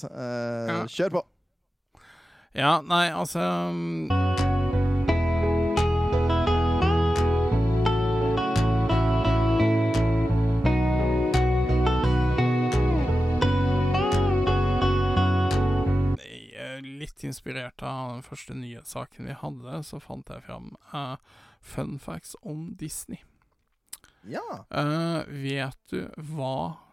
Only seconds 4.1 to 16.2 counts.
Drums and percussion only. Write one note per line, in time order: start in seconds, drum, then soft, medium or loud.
4.38 clap medium
5.78 clap medium
7.16 clap medium
8.56 clap medium
9.95 clap medium
11.34 clap medium
12.73 clap medium
14.13 clap medium
15.51 clap medium